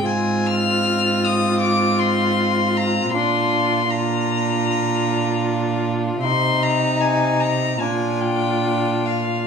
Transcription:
<<
  \new Staff \with { instrumentName = "Violin" } { \time 4/4 \key bes \mixolydian \tempo 4 = 77 aes''8 f'''4 ees'''8 d'''8 c'''4 bes''8 | c'''4 bes''2~ bes''8 r8 | c'''8 bes''8 aes''8 bes''8 aes''8 g''4 f''8 | }
  \new Staff \with { instrumentName = "Violin" } { \time 4/4 \key bes \mixolydian f'1 | f'4 f'2. | ees'2 f'2 | }
  \new Staff \with { instrumentName = "Viola" } { \time 4/4 \key bes \mixolydian c'1 | d'4 d'2. | c'2 d'2 | }
  \new Staff \with { instrumentName = "Cello" } { \clef bass \time 4/4 \key bes \mixolydian aes,1 | bes,1 | c2 bes,2 | }
>>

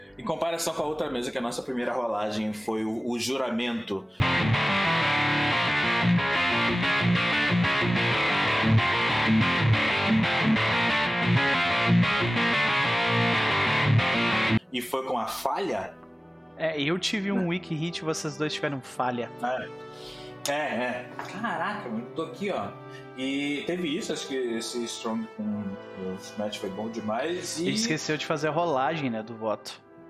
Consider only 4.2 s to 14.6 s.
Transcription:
\new Staff \with { instrumentName = "Distorted electric guitar" } { \clef bass \time 4/4 \key d \minor \tempo 4 = 184 <f, c f>8 <d, a,>8 <d, a, d>8 <g, d g>8 <e, b, e>8 <d, a, d>4. | <bes, f bes>8 <d a d'>8 <bes, f bes>8 <bes, f>8 <cis gis cis'>8 <f c' f'>8 <bes, f bes>8 <bes, f>8 | <cis gis cis'>8 <bes, f>8 <bes, f bes>8 <d a d'>8 <bes, f>8 <cis gis cis'>8 <bes, f>8 <bes, f bes>8 | <d, a, d>8 <g, d g>8 <d, a, d>8 <d, a,>8 <f, c f>8 <bes, f bes>8 <d, a, d>8 <d, a,>8 |
<f, c f>8 <d, a,>8 <d, a, d>8 <g, d g>8 <d, a,>8 <f, c f>8 <d, a,>8 <d, a, d>8 | <bes, f bes>8 <d a d'>8 <bes, f bes>8 <bes, f>8 <cis gis cis'>8 <f c' f'>8 <bes, f bes>8 <bes, f>8 | <cis gis cis'>8 <bes, f>8 <bes, f bes>8 <d a d'>8 <cis gis cis'>8 <bes, f bes>4. | <d, a, d>8 <g, d g>8 <d, a, d>8 <d, a,>8 <f, c f>8 <bes, f bes>8 <d, a, d>8 <d, a,>8 | }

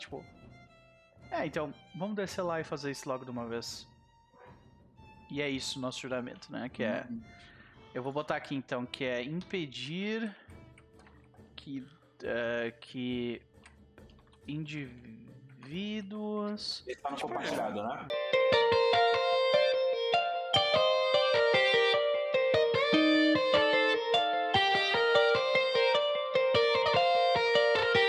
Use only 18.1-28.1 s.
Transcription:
<<
  \new Staff \with { instrumentName = "Clean electric guitar" } { \time 5/4 \key bes \major \tempo 4 = 150 d''8 c''8 bes'4 f''4 r8 d''8 c''8 bes'8 | f''4 g''8 ees''4 d''4 c''8 bes'8 d''8~ | d''8 c''8 bes'4 ees'4 r8 d''8 c''8 bes'8 | f''4 g''8 ees''4 d''4 c''8 bes'8 d''8~ |
d''8 c''8 bes'4 f''4 r8 d''8 c''8 bes'8 | }
  \new Staff \with { instrumentName = "Overdriven electric guitar" } { \time 5/4 \key bes \major r4 d''8 c''8 bes'8 c''4. r4 | r4 d''8 c''4. bes'8 g'4 r8 | r4 ees''8 d''4. c''8 a'4 r8 | r4 g'8 g'8 bes'4 c''4. r8 |
r4 d''8 c''16 d''16 c''4 bes'4 a'8 g'8 | }
>>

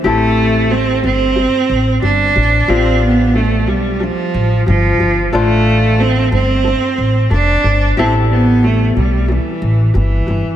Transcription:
<<
  \new Staff \with { instrumentName = "Ukulele" } { \time 4/4 \key a \minor \tempo 4 = 91 <c' e' g' a'>4 <c' g'>8 <c' g'>8 <c' g'>8 r8 <c' g'>8 <d' g'>8 | <d' f' g'>4 <d' g'>8 <d' g'>8 <d' g'>8 r8 <d' g'>8 <d' g'>8 | <d' f' a' c''>4 <d' a'>8 <d' a'>8 <d' a'>8 r8 <d' a'>8 <d' a'>8 | <e' g' a'>4 <c' g'>8 <c' g'>8 <c' g'>8 r8 <c' g'>8 <c' g'>8 | }
  \new Staff \with { instrumentName = "Cello" } { \time 4/4 \key a \minor a4 c'8 c'4. d'4 | c'8 b8 a8 g8 f4 f4 | a4 c'8 c'4. d'4 | c'8 b8 a8 g8 e4 e4 | }
  \new Staff \with { instrumentName = "Upright bass" } { \clef bass \time 4/4 \key a \minor a,,4. g,,8. r16 a,,8 g,,8 a,,8 | a,,4. b,,8. r16 a,,8 g,,8 g,,8 | a,,4. g,,8. r16 a,,8 f,,8 g,,8 | a,,4. b,,8. r16 a,,8 g,,8 g,,16 r16 | }
>>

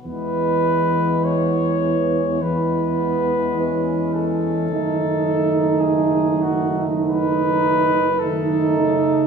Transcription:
<<
  \new Staff \with { instrumentName = "Flugelhorn" } { \time 4/4 \key e \major \tempo 4 = 52 b'4 cis''4 b'4. a'8~ | a'4 gis'8 fis'8 b'4 a'4 | }
  \new Staff \with { instrumentName = "French horn section" } { \time 4/4 \key e \major b2 b4 cis'4 | dis'2. dis'4 | }
  \new Staff \with { instrumentName = "Trombone section" } { \clef bass \time 4/4 \key e \major gis2 gis2 | a2. a4 | }
  \new Staff \with { instrumentName = "Euphonium" } { \clef bass \time 4/4 \key e \major e2 e2 | dis2~ dis8. r16 dis8 cis8 | }
  \new Staff \with { instrumentName = "Tuba" } { \clef bass \time 4/4 \key e \major e,1 | fis,,2.~ fis,,8. r16 | }
>>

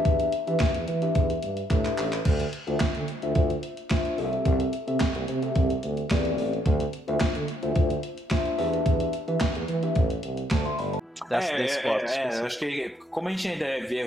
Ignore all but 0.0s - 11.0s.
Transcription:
<<
  \new Staff \with { instrumentName = "Tine electric piano" } { \time 4/4 \key d \dorian \tempo 4 = 109 <d' g' b' e''>8 r16 <d' g' b' e''>8 r8 <d' g' b' e''>8 r8. <d' g' b' e''>8. r16 | r8. <d' f' c'' e''>8 r8 <d' f' c'' e''>8 r8. <d' f' c'' e''>8 <c' g' a' ees'' e''>8~ | <c' g' a' ees'' e''>8 r16 <c' g' a' e''>8 r8 <c' g' a' e''>8 r8. <c' g' a' d''>8. r16 | r8. <d' f' c'' e''>8 r8 <d' f' c'' e''>8 r8. <d' f' c'' e''>8 <d' g' b' e''>8~ |
<d' g' b' e''>8 r16 <d' g' b' e''>8 r8 <d' g' b' e''>16 r4 <c'' a''>16 <e'' c'''>16 <d'' b''>16 <c'' a''>16 | }
  \new Staff \with { instrumentName = "Tuba" } { \clef bass \time 4/4 \key d \dorian e,8 r16 e16 r16 e,16 e8 e,8 g,8 a,8 a,,8 | d,8 r16 d,16 d16 d16 r16 d,16 d,8 r4 c,8 | c,8 r16 c16 r16 c,16 c8 c,8 d,8 e,8 a,,8 | d,8 r16 d,16 d16 d16 r16 d,16 d,8 r4 e,8 |
e,8 r16 e16 r16 e,16 e8 a,,8 c,8 d,8 g,,8 | }
  \new DrumStaff \with { instrumentName = "Drums" } \drummode { \time 4/4 <hh bd>16 hh16 hh16 hh16 <hc hh bd sn>16 hh16 hh16 hh16 <hh bd>16 hh16 hh16 hh16 <hc hh bd>16 <hc hh>16 <hc hho>16 <hc hh>16 | <cymc bd>16 hh16 hh16 hh16 <hc hh bd sn>16 hh16 hh16 hh16 <hh bd>16 hh16 hh16 hh16 <hc hh bd sn>16 hh16 hho16 hh16 | <hh bd>16 hh16 hh16 hh16 <hc hh bd sn>16 hh16 hh16 hh16 <hh bd>16 hh16 hh16 hh16 <hc hh bd sn>16 hh16 hho16 hh16 | <hh bd>16 hh16 hh16 hh16 <hc hh bd sn>16 hh16 hh16 hh16 <hh bd>16 hh16 hh16 hh16 <hc hh bd sn>16 hh16 hho16 hh16 |
<hh bd>16 hh16 hh16 hh16 <hc hh bd sn>16 hh16 hh16 hh16 <hh bd>16 hh16 hh16 hh16 <hc hh bd sn>16 hh16 hho16 hh16 | }
>>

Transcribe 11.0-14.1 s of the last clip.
Das, é, desse é, voto, é, é acho que como a gente ainda vê o